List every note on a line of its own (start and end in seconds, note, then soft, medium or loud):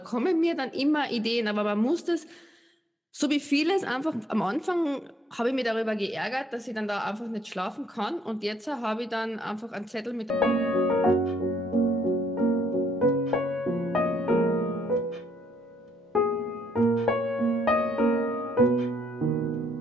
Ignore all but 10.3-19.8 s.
10.30 11.04 F#2 soft
10.30 10.73 F#3 soft
10.30 10.43 A#3 soft
10.30 10.44 C#4 soft
10.30 11.09 B4 medium
10.30 10.42 C#5 medium
10.30 10.42 D#5 medium
10.42 10.72 A#3 soft
10.42 10.72 C#4 soft
10.42 10.90 C#5 medium
10.73 11.03 F#3 soft
10.73 11.03 C#4 soft
10.90 11.06 A#4 medium
11.04 12.99 F#2 soft
11.04 12.36 F#4 medium
11.40 11.69 F#3 soft
11.40 11.70 C#4 soft
11.72 12.02 A#3 soft
11.72 12.02 C#4 soft
12.04 12.34 F#3 soft
12.04 12.34 C#4 soft
12.37 12.68 A#3 soft
12.37 12.68 C#4 soft
12.37 13.03 A#4 medium
12.72 13.01 F#3 soft
12.72 13.01 C#4 soft
13.01 14.87 C#3 soft
13.01 13.34 B4 medium
13.33 13.97 C#5 medium
13.66 14.28 F3 soft
13.95 14.27 D#5 medium
14.28 16.73 F3 soft
14.28 16.73 G#3 soft
14.28 16.74 C#4 soft
14.28 14.91 A#4 medium
14.90 15.83 B4 soft
16.15 16.77 G#4 medium
16.75 18.56 A#2 soft
16.75 17.07 A#4 medium
17.08 17.69 C#5 medium
17.39 17.97 A#3 soft
17.67 17.98 D#5 medium
17.98 18.56 A#3 soft
17.98 18.56 C#4 soft
17.98 18.60 A#4 medium
18.57 19.81 B2 soft
18.57 19.49 B4 medium
19.21 19.81 D#3 soft